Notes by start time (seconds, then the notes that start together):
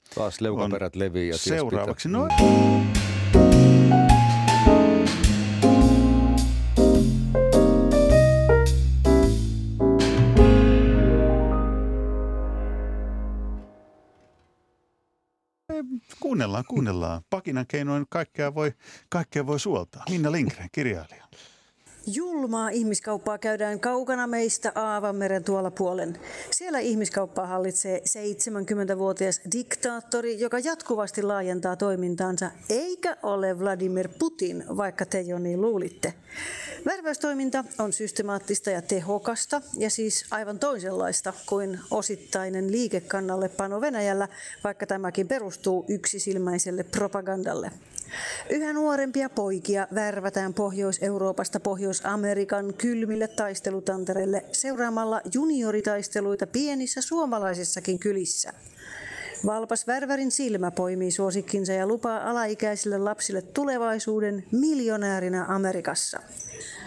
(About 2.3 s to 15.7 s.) Already playing: G#5
2.38 G#2 G3 A#3 C4 D#4, kick, ride
2.95 G2, kick, snare, hi-hat pedal, ride
3.33 F#3 A#3 C4 D#4, kick, ride
3.52 C3, kick, ride
3.91 F#5
4.09 A#2 G#5, kick, hi-hat pedal, ride
4.28 snare
4.47 A5, snare, ride
4.66 F2 G#3 A3 C#4 D#4, kick
5.05 snare
5.23 G#2, kick, hi-hat pedal, ride
5.62 A#2 G#3 C4 C#4 F4, ride
5.81 A#1, kick, open hi-hat
6.38 closed hi-hat
6.76 G3 A#3 C4 D#4, open hi-hat
6.95 F1, kick, open hi-hat
7.35 C5
7.53 G3 A#3 C4 D#4 C#5, closed hi-hat
7.91 D5, open hi-hat
8.09 C2 D#5, kick, open hi-hat
8.49 A#4
8.66 closed hi-hat
9.05 G3 B3 C#4 E4, open hi-hat
9.23 A1, kick, open hi-hat
9.79 G3 B3 C#4 E4
9.99 snare
10.17 mid tom
10.35 G#1 G#2 G#3 A#3 C4 G#4, kick, crash
10.75 cymbal swell
10.95 D#4
11.02 G4
11.10 A#4
11.19 D#5
11.29 G5
11.40 A#5
11.52 D#6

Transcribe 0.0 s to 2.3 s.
Taas leukaperät levii ja Seuraavaksi, no mm.